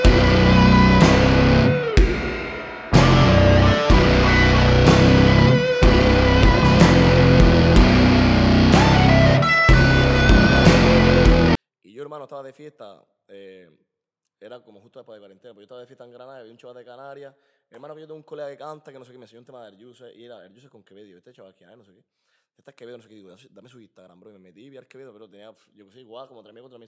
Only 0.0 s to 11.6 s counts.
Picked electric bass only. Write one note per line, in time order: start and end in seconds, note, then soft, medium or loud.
0.04 0.97 B0 loud
1.01 1.58 C1 loud
2.92 3.22 F1 medium
3.23 3.69 B0 medium
3.90 4.83 B0 loud
4.86 5.43 C1 loud
5.83 6.40 C1 medium
6.43 6.60 B0 medium
6.61 6.78 C1 medium
6.79 7.36 F1 medium
7.40 7.74 E1 medium
7.76 8.69 B0 loud
8.72 9.29 C1 loud
9.69 10.25 C1 medium
10.29 10.46 B0 medium
10.48 10.64 C1 medium
10.65 11.22 F1 loud
11.26 11.55 E1 medium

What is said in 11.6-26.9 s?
Y yo, hermano, estaba de fiesta, eh, era como justo después de cuarentena, porque yo estaba de fiesta en Granada, había un chaval de Canarias. Hermano, que yo tengo un colega que canta, que no sé qué, me enseñó un tema de Erjuse, y era Erjuse con Quevedo. Este chaval, ¿quién es? No sé qué. Este es Quevedo, no sé qué. Digo, dame su Instagram, bro. Y me metí vi al Quevedo, pero tenía, yo qué sé, igual, como 3.000 4.000